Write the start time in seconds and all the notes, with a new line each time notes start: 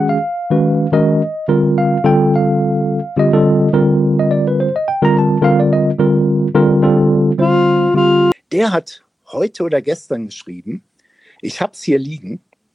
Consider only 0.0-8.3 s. Already playing: D#3 G#3 C#4 F#4 G#4
0.09 F5
0.50 D#3 G#3 C#4 F#4 B4
0.92 D#3 G#3 C#4 F#4 A#4 D#5
1.48 D3 G3 C4 F4 A#4
1.78 F5
2.04 D3 G3 C4 F4 A4 G5
2.36 F5
3.16 D3 G3 C4 F4 G4 D#5
3.33 D3 G3 C4 F4 A4
3.73 D3 G3 C4 F4 A#4
4.19 D#5
4.31 D5
4.48 B4
4.60 C5
4.76 D#5
4.88 G5
5.02 D3 G3 C4 F4 A#4 A#5
5.19 A5
5.42 D3 G3 C4 F4 A#4 F5
5.60 D5
5.73 D#5
5.99 D3 G3 C4 F4 A#4
6.55 D3 G3 C4 F4 A#4
6.82 D3 G3 C4 F4 A4
7.38 D3 G3 C4 F4 C5
7.94 D3 G3 C4 F4 G4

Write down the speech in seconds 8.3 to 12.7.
Der hat heute oder gestern geschrieben, ich habe es hier liegen,